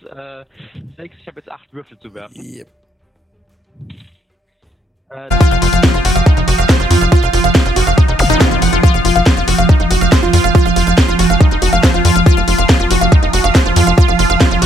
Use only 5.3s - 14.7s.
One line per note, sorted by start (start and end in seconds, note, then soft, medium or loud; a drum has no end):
5.30 8.82 F3 medium
5.41 5.44 F4 loud
5.41 kick loud
5.41 closed hi-hat medium
5.51 5.58 F1 medium
5.51 5.56 F5 medium
5.51 closed hi-hat soft
5.62 5.69 F1 loud
5.62 5.67 F4 medium
5.62 open hi-hat loud
5.73 5.79 F1 medium
5.73 5.78 F5 medium
5.73 closed hi-hat medium
5.83 5.87 F4 medium
5.83 kick loud
5.83 snare loud
5.83 closed hi-hat medium
5.94 6.01 F1 medium
5.94 5.99 F4 medium
5.94 closed hi-hat soft
6.05 6.11 F1 loud
6.05 6.08 F#4 medium
6.05 open hi-hat loud
6.16 6.22 F1 loud
6.16 6.19 F5 medium
6.16 closed hi-hat medium
6.26 6.31 D#4 medium
6.26 kick loud
6.26 closed hi-hat medium
6.37 6.44 F1 medium
6.37 6.40 D#4 medium
6.37 closed hi-hat soft
6.48 6.54 F1 loud
6.48 6.51 F#4 medium
6.48 open hi-hat loud
6.58 6.65 F1 medium
6.58 6.64 F5 medium
6.58 closed hi-hat medium
6.69 6.72 C5 medium
6.69 kick loud
6.69 snare loud
6.69 closed hi-hat medium
6.80 6.86 F1 medium
6.80 6.88 F4 medium
6.80 closed hi-hat soft
6.91 6.97 F2 loud
6.91 6.98 F4 medium
6.91 open hi-hat loud
7.01 7.08 F1 medium
7.01 7.04 F5 medium
7.01 closed hi-hat medium
7.12 7.15 F4 loud
7.12 kick loud
7.12 closed hi-hat medium
7.23 7.29 F1 medium
7.23 7.28 F5 medium
7.23 closed hi-hat soft
7.33 7.40 F1 loud
7.33 7.39 F4 medium
7.33 open hi-hat loud
7.44 7.51 F1 medium
7.44 7.49 F5 medium
7.44 closed hi-hat medium
7.55 7.58 F4 medium
7.55 kick loud
7.55 snare loud
7.55 closed hi-hat medium
7.66 7.72 F1 medium
7.66 7.71 F4 medium
7.66 closed hi-hat soft
7.76 7.83 F1 loud
7.76 7.79 F#4 medium
7.76 open hi-hat loud
7.87 7.94 F1 medium
7.87 7.90 F5 medium
7.87 closed hi-hat medium
7.98 8.03 D#4 medium
7.98 kick loud
7.98 closed hi-hat medium
8.08 8.15 F1 medium
8.08 8.12 D#4 medium
8.08 closed hi-hat soft
8.19 8.26 F1 loud
8.19 8.24 F5 medium
8.19 open hi-hat loud
8.19 zap medium
8.30 8.36 F1 loud
8.30 8.35 D#4 loud
8.30 closed hi-hat medium
8.41 8.48 F4 medium
8.41 kick loud
8.41 snare loud
8.41 closed hi-hat medium
8.51 8.58 F1 medium
8.51 8.57 F4 medium
8.51 closed hi-hat soft
8.62 8.69 F1 loud
8.62 8.70 F#5 medium
8.62 open hi-hat loud
8.73 8.79 F1 medium
8.73 8.78 F4 medium
8.73 closed hi-hat medium
8.83 14.65 F3 medium
8.83 8.87 F4 loud
8.83 kick loud
8.83 closed hi-hat medium
8.94 9.01 F1 medium
8.94 8.99 F5 medium
8.94 closed hi-hat soft
9.05 9.11 F1 loud
9.05 9.10 F4 medium
9.05 open hi-hat loud
9.16 9.22 F1 loud
9.16 9.21 F5 medium
9.16 closed hi-hat medium
9.26 9.29 F4 medium
9.26 kick loud
9.26 snare loud
9.26 closed hi-hat medium
9.37 9.44 F1 medium
9.37 9.42 F4 medium
9.37 closed hi-hat soft
9.48 9.54 F1 loud
9.48 9.51 F#4 medium
9.48 open hi-hat loud
9.58 9.65 F1 medium
9.58 9.62 F5 medium
9.58 closed hi-hat medium
9.69 9.74 D#4 medium
9.69 kick loud
9.69 closed hi-hat medium
9.80 9.86 F1 medium
9.80 9.83 D#4 medium
9.80 closed hi-hat soft
9.91 9.97 F1 loud
9.91 9.94 F#4 medium
9.91 open hi-hat loud
10.01 10.08 F1 medium
10.01 10.07 F5 medium
10.01 closed hi-hat medium
10.12 10.15 C5 medium
10.12 kick loud
10.12 snare loud
10.12 closed hi-hat medium
10.23 10.29 F1 medium
10.23 10.31 F4 medium
10.23 closed hi-hat soft
10.33 10.40 F2 loud
10.33 10.41 F4 medium
10.33 open hi-hat loud
10.44 10.51 F1 medium
10.44 10.47 F5 medium
10.44 closed hi-hat medium
10.55 10.58 F4 loud
10.55 kick loud
10.55 closed hi-hat medium
10.66 10.72 F1 medium
10.66 10.71 F5 medium
10.66 closed hi-hat soft
10.76 10.83 F1 loud
10.76 10.82 F4 medium
10.76 open hi-hat loud
10.87 10.94 F1 medium
10.87 10.92 F5 medium
10.87 closed hi-hat medium
10.98 11.01 F4 medium
10.98 kick loud
10.98 snare loud
10.98 closed hi-hat medium
11.08 11.15 F1 medium
11.08 11.14 F4 medium
11.08 closed hi-hat soft
11.19 11.26 F1 loud
11.19 11.22 F#4 medium
11.19 open hi-hat loud
11.30 11.36 F1 medium
11.30 11.33 F5 medium
11.30 closed hi-hat medium
11.41 11.46 D#4 medium
11.41 kick loud
11.41 closed hi-hat medium
11.51 11.58 F1 medium
11.51 11.54 D#4 medium
11.51 closed hi-hat soft
11.62 11.69 F1 loud
11.62 11.65 F#4 medium
11.62 open hi-hat loud
11.73 11.79 F1 medium
11.73 11.78 F5 medium
11.73 closed hi-hat medium
11.83 11.87 C5 medium
11.83 kick loud
11.83 snare loud
11.83 closed hi-hat medium
11.94 12.01 F1 medium
11.94 12.02 F4 medium
11.94 closed hi-hat soft
12.05 12.11 F2 loud
12.05 12.13 F4 medium
12.05 open hi-hat loud
12.16 12.22 F1 medium
12.16 12.19 F5 medium
12.16 closed hi-hat medium
12.26 12.29 F4 loud
12.26 kick loud
12.26 closed hi-hat medium
12.37 12.44 F1 medium
12.37 12.42 F5 medium
12.37 closed hi-hat soft
12.48 12.54 F1 loud
12.48 12.53 F4 medium
12.48 open hi-hat loud
12.58 12.65 F1 loud
12.58 12.64 F5 medium
12.58 closed hi-hat medium
12.69 12.72 F4 medium
12.69 kick loud
12.69 snare loud
12.69 closed hi-hat medium
12.80 12.86 F1 medium
12.80 12.85 F4 medium
12.80 closed hi-hat soft
12.91 12.97 F1 loud
12.91 12.94 F#4 medium
12.91 open hi-hat loud
13.01 13.08 F1 medium
13.01 13.04 F5 medium
13.01 closed hi-hat medium
13.12 13.17 D#4 medium
13.12 kick loud
13.12 closed hi-hat medium
13.23 13.29 F1 medium
13.23 13.26 D#4 medium
13.23 closed hi-hat soft
13.33 13.40 F1 loud
13.33 13.37 F#4 medium
13.33 open hi-hat loud
13.44 13.51 F1 medium
13.44 13.49 F5 medium
13.44 closed hi-hat medium
13.55 13.58 C5 medium
13.55 kick loud
13.55 snare loud
13.55 closed hi-hat medium
13.66 13.72 F1 medium
13.66 13.73 F4 medium
13.66 closed hi-hat soft
13.76 13.83 F2 loud
13.76 13.84 F4 medium
13.76 open hi-hat loud
13.87 13.94 F1 medium
13.87 13.90 F5 medium
13.87 closed hi-hat medium
13.98 14.01 F4 loud
13.98 kick loud
13.98 closed hi-hat soft
14.08 14.15 F1 medium
14.08 14.14 F5 medium
14.08 closed hi-hat soft
14.19 14.26 F1 loud
14.19 14.24 F4 medium
14.19 open hi-hat loud
14.30 14.36 F1 medium
14.30 14.35 F5 medium
14.30 closed hi-hat medium
14.41 14.44 F4 medium
14.41 kick loud
14.41 snare loud
14.41 closed hi-hat medium
14.51 14.58 F1 medium
14.51 14.56 F4 medium
14.51 closed hi-hat soft
14.62 14.65 F1 loud
14.62 14.65 F#4 medium
14.62 open hi-hat loud